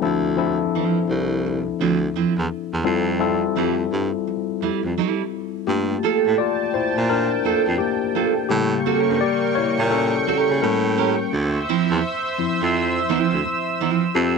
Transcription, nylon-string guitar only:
0.75 0.98 F3 medium
0.75 0.98 C4 medium
0.75 0.98 E4 medium
1.46 muted nylon-string guitar stroke soft
1.81 1.97 F3 medium
1.81 1.98 C4 medium
1.81 1.98 E4 medium
2.16 2.33 F3 medium
2.16 2.33 C4 medium
2.16 2.33 E4 medium
3.56 3.74 G3 medium
3.56 3.74 A3 medium
3.56 3.74 E4 medium
4.27 muted nylon-string guitar stroke soft
4.62 4.79 G3 medium
4.62 4.80 A3 medium
4.62 4.80 E4 medium
4.98 5.21 G3 medium
4.98 5.21 A3 medium
4.98 5.21 E4 medium
6.03 6.35 A#3 medium
6.03 6.36 F4 medium
6.03 6.36 A4 medium
7.10 muted nylon-string guitar stroke soft
7.45 7.62 A#3 medium
7.45 7.62 F4 medium
7.45 7.62 A4 medium
7.80 muted nylon-string guitar stroke soft
8.15 8.32 A#3 medium
8.15 8.33 F4 medium
8.15 8.33 A4 medium
8.86 8.99 C4 medium
8.86 9.00 F#4 medium
8.86 9.00 A4 medium
8.99 9.18 C#4 medium
8.99 9.18 G4 medium
8.99 9.18 A#4 medium
9.92 muted nylon-string guitar stroke soft
10.27 10.50 C#4 medium
10.27 10.51 G4 medium
10.27 10.51 A#4 medium
10.63 muted nylon-string guitar stroke soft
10.98 11.15 C#4 medium
10.98 11.15 G4 medium
10.98 11.15 A#4 medium
11.69 12.01 F3 medium
11.69 12.01 C4 medium
11.69 12.01 E4 medium
12.74 muted nylon-string guitar stroke soft
13.09 13.32 F3 medium
13.09 13.33 C4 loud
13.09 13.33 E4 medium
13.45 muted nylon-string guitar stroke soft
13.81 14.03 F3 medium
13.81 14.04 C4 medium
13.81 14.04 E4 medium

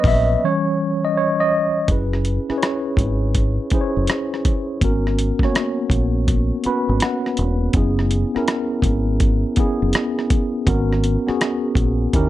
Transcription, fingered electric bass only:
0.05 0.35 A#1 medium
1.89 2.38 F#1 medium
2.50 muted fingered electric bass stroke soft
2.98 3.58 G#1 medium
3.73 muted fingered electric bass stroke soft
3.97 4.07 F#1 medium
4.82 5.31 G#1 medium
5.40 muted fingered electric bass stroke soft
5.91 6.50 A#1 medium
6.66 muted fingered electric bass stroke soft
6.89 6.99 G#1 medium
7.39 7.68 E1 medium
7.74 8.23 F#1 medium
8.36 muted fingered electric bass stroke soft
8.83 9.43 G#1 medium
9.58 muted fingered electric bass stroke soft
9.82 9.92 F#1 medium
10.67 11.16 G#1 medium
11.29 muted fingered electric bass stroke soft
11.76 12.06 A#1 medium
12.14 12.29 D#2 medium

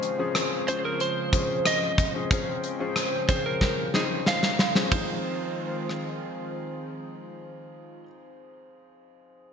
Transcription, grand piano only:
0.00 0.18 F3 medium
0.00 0.19 C4 medium
0.00 0.19 C#4 medium
0.00 0.20 G#4 medium
0.18 0.54 F3 medium
0.18 0.54 C4 medium
0.18 0.54 C#4 medium
0.18 0.55 G#4 medium
0.67 1.15 F3 medium
0.67 1.15 C4 medium
0.67 1.15 C#4 medium
0.67 1.15 G#4 medium
1.33 1.92 F3 medium
1.33 1.92 C4 medium
1.33 1.92 C#4 medium
1.33 1.92 G#4 medium
2.14 2.26 F3 medium
2.14 2.26 C4 medium
2.14 2.26 C#4 medium
2.14 2.27 G#4 medium
2.30 2.66 F3 medium
2.30 2.66 C4 medium
2.30 2.66 C#4 medium
2.30 2.67 G#4 medium
2.79 3.15 F3 medium
2.79 3.15 C4 medium
2.79 3.15 C#4 medium
2.79 3.15 G#4 medium
3.28 3.76 F3 medium
3.28 3.76 C4 medium
3.28 3.76 C#4 medium
3.28 3.76 G#4 medium
3.93 4.53 F3 medium
3.93 4.53 C4 medium
3.93 4.53 C#4 medium
3.93 4.53 D#4 medium
4.75 4.87 F3 medium
4.75 4.87 C4 medium
4.75 4.87 C#4 medium
4.75 4.87 G#4 medium
4.89 8.01 F3 medium
4.89 8.02 C4 medium
4.89 8.04 D#4 medium
4.94 8.05 G#4 medium

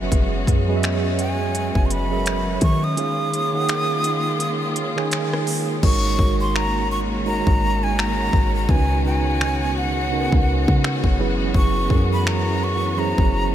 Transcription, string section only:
0.00 2.94 F#3 medium
0.00 5.79 G#3 medium
0.00 2.94 B3 medium
0.00 5.79 C#4 medium
0.00 2.93 F#4 medium
2.97 5.80 D#3 medium
2.97 5.80 A#3 medium
2.97 5.80 F4 medium
5.83 11.15 D#3 medium
5.83 13.54 G#3 medium
5.83 8.66 A#3 medium
5.83 13.54 C#4 medium
5.83 13.54 F#4 medium
8.69 13.54 B3 medium
11.19 13.54 E3 medium

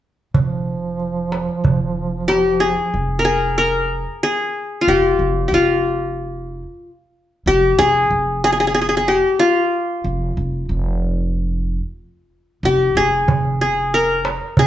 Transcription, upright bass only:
0.34 1.45 F1 medium
1.64 2.74 F1 medium
2.94 4.04 F1 medium
4.88 5.15 F1 medium
5.19 5.47 F1 medium
5.52 6.62 F1 medium
7.46 7.74 F1 medium
7.78 8.06 F1 medium
8.11 9.20 F1 medium
10.04 10.32 F1 medium
10.37 10.65 F1 medium
10.69 11.79 F1 medium
12.63 12.91 F1 medium
12.95 13.23 F1 medium
13.28 14.38 F1 medium

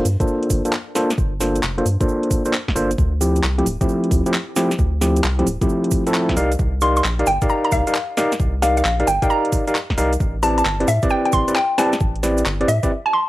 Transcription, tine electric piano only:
0.20 0.62 A#3 medium
0.20 0.62 D4 medium
0.20 0.62 F4 medium
0.20 0.62 A4 medium
0.20 0.62 C5 medium
0.65 0.72 A#3 medium
0.65 0.72 D4 medium
0.65 0.72 F4 medium
0.65 0.72 A4 medium
0.65 0.72 C5 medium
0.95 1.09 A#3 medium
0.95 1.09 D4 medium
0.95 1.09 F4 medium
0.95 1.09 A4 medium
0.95 1.09 C5 loud
1.40 1.59 A#3 medium
1.40 1.59 D4 medium
1.40 1.59 F4 medium
1.40 1.59 A4 medium
1.40 1.59 C5 medium
1.78 1.85 A#3 medium
1.78 1.85 D4 medium
1.78 1.85 F4 medium
1.78 1.85 A4 medium
1.78 1.85 C5 medium
2.00 2.42 A#3 medium
2.00 2.42 D4 medium
2.00 2.42 F4 medium
2.00 2.42 A4 medium
2.00 2.42 C5 medium
2.46 2.53 A#3 medium
2.46 2.53 D4 medium
2.46 2.53 F4 medium
2.46 2.53 A4 medium
2.46 2.53 C5 medium
2.76 2.90 A#3 medium
2.76 2.90 D4 medium
2.76 2.90 F4 medium
2.76 2.90 A4 medium
2.76 2.90 C5 loud
3.21 3.40 F3 medium
3.21 3.40 A3 medium
3.21 3.40 C4 medium
3.21 3.40 E4 medium
3.21 3.40 G4 medium
3.58 3.65 F3 medium
3.58 3.66 A3 medium
3.58 3.65 C4 medium
3.58 3.65 E4 medium
3.58 3.65 G4 medium
3.81 4.23 F3 medium
3.81 4.23 A3 medium
3.81 4.23 C4 medium
3.81 4.22 E4 medium
3.81 4.23 G4 medium
4.26 4.33 F3 medium
4.26 4.33 A3 medium
4.26 4.33 C4 medium
4.26 4.33 E4 medium
4.26 4.33 G4 medium
4.56 4.70 F3 medium
4.56 4.70 A3 medium
4.56 4.70 C4 medium
4.56 4.70 E4 medium
4.56 4.70 G4 loud
5.01 5.20 F3 medium
5.01 5.20 A3 medium
5.01 5.20 C4 medium
5.01 5.20 E4 medium
5.01 5.20 G4 medium
5.39 5.46 F3 medium
5.39 5.46 A3 medium
5.39 5.46 C4 medium
5.39 5.46 E4 medium
5.39 5.46 G4 medium
5.61 6.03 F3 medium
5.61 6.03 A3 medium
5.61 6.03 C4 medium
5.61 6.03 E4 medium
5.61 6.03 G4 medium
6.07 6.35 F3 medium
6.07 6.35 A3 medium
6.07 6.35 C4 medium
6.07 6.35 E4 medium
6.07 6.35 A4 medium
6.37 6.51 D#4 medium
6.37 6.51 G4 medium
6.37 6.51 A#4 medium
6.37 6.51 D5 medium
6.37 6.51 F5 loud
6.82 7.01 D#4 medium
6.82 7.01 G4 medium
6.82 7.01 A#4 medium
6.82 7.01 D5 medium
6.82 7.01 F5 medium
7.19 7.26 D#4 medium
7.19 7.26 G4 medium
7.19 7.26 A#4 medium
7.19 7.26 D5 medium
7.19 7.26 F5 medium
7.42 7.83 D#4 medium
7.42 7.83 G4 medium
7.42 7.83 A#4 medium
7.42 7.83 D5 medium
7.42 7.83 F5 medium
7.87 7.94 D#4 medium
7.87 7.94 G4 medium
7.87 7.94 A#4 medium
7.87 7.94 D5 medium
7.87 7.94 F5 medium
8.17 8.31 D#4 medium
8.17 8.31 G4 medium
8.17 8.31 A#4 medium
8.17 8.31 D5 medium
8.17 8.31 F5 loud
8.62 8.81 D#4 medium
8.62 8.81 G4 medium
8.62 8.81 A#4 medium
8.62 8.81 D5 medium
8.62 8.81 F5 medium
9.00 9.07 D#4 medium
9.00 9.07 G4 medium
9.00 9.07 A#4 medium
9.00 9.07 D5 medium
9.00 9.07 F5 medium
9.22 9.64 D#4 medium
9.22 9.64 G4 medium
9.22 9.64 A#4 medium
9.22 9.64 D5 medium
9.22 9.64 F5 medium
9.67 9.75 D#4 medium
9.67 9.75 G4 medium
9.67 9.75 A#4 medium
9.67 9.75 D5 medium
9.67 9.75 F5 medium
9.98 10.12 D#4 medium
9.98 10.12 G4 medium
9.98 10.12 A#4 medium
9.98 10.12 D5 medium
9.98 10.12 F5 loud
10.43 10.61 C4 medium
10.43 10.61 E4 medium
10.43 10.61 G4 medium
10.43 10.61 B4 medium
10.43 10.61 D5 medium
10.80 10.87 C4 medium
10.80 10.87 E4 medium
10.80 10.87 G4 medium
10.80 10.87 B4 medium
10.80 10.87 D5 medium
11.03 11.44 C4 medium
11.03 11.44 E4 medium
11.03 11.44 G4 medium
11.03 11.44 B4 medium
11.03 11.44 D5 medium
11.48 11.55 C4 medium
11.48 11.55 E4 medium
11.48 11.55 G4 medium
11.48 11.55 B4 medium
11.48 11.55 D5 medium
11.78 11.92 C4 medium
11.78 11.92 E4 medium
11.78 11.92 G4 medium
11.78 11.92 B4 medium
11.78 11.92 D5 loud
12.23 12.42 C4 medium
12.23 12.42 E4 medium
12.23 12.42 G4 medium
12.23 12.42 B4 medium
12.23 12.42 D5 medium
12.61 12.68 C4 medium
12.61 12.68 E4 medium
12.61 12.68 G4 medium
12.61 12.68 B4 medium
12.61 12.68 D5 medium
12.83 12.91 C4 medium
12.83 12.91 E4 medium
12.83 12.91 G4 medium
12.83 12.91 B4 medium
12.83 12.91 D5 medium

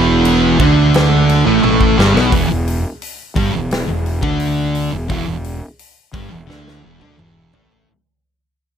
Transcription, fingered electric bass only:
0.00 0.56 E1 loud
0.60 1.42 D2 loud
1.47 1.63 A1 loud
1.63 1.96 A1 loud
1.98 2.14 G1 loud
2.15 2.32 B1 medium
2.32 2.49 E1 medium
2.51 2.83 E1 medium
3.36 3.53 G1 medium
3.54 3.86 E1 medium
3.88 4.21 E1 medium
4.23 4.88 D2 medium
4.92 5.09 E1 medium
5.10 5.26 E1 loud
5.27 5.60 E1 medium
6.14 6.30 G1 medium
6.33 6.48 E1 medium
6.49 6.81 D2 medium
7.02 7.17 D2 medium
7.19 7.51 E1 medium
7.55 7.86 A1 medium

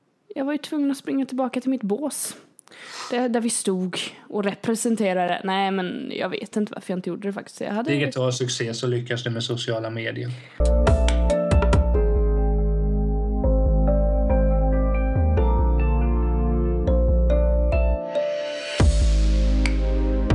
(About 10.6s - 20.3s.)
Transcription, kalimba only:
10.60 10.84 D5 medium
10.87 11.27 E5 medium
11.30 11.90 D5 medium
11.95 12.76 G#4 loud
13.44 13.64 C5 medium
13.87 14.27 D5 medium
14.30 14.90 C5 medium
15.37 16.19 A4 loud
16.87 17.08 C5 medium
17.30 17.70 D5 medium
17.72 18.13 E5 medium
18.15 18.76 D5 medium

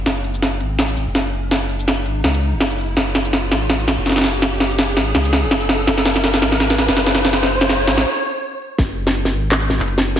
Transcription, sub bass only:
0.06 0.62 F#1 loud
0.61 0.96 G#1 loud
0.97 1.06 G#1 medium
1.07 2.07 F#1 medium
2.06 2.23 G#1 loud
2.24 2.54 C#2 medium
2.52 2.96 F#1 medium
2.97 3.53 F#1 medium
3.51 3.87 G#1 loud
3.87 3.97 G#1 medium
3.97 4.98 F#1 medium
4.97 5.14 G#1 loud
5.15 5.44 C#2 medium
5.43 5.87 F#1 medium
5.87 6.43 F#1 loud
6.42 6.77 G#1 loud
6.78 6.88 G#1 medium
6.88 7.89 F#1 loud
7.87 8.04 G#1 loud
8.79 9.35 F#1 loud
9.33 9.69 G#1 loud
9.70 9.79 G#1 medium
9.80 10.20 F#1 medium

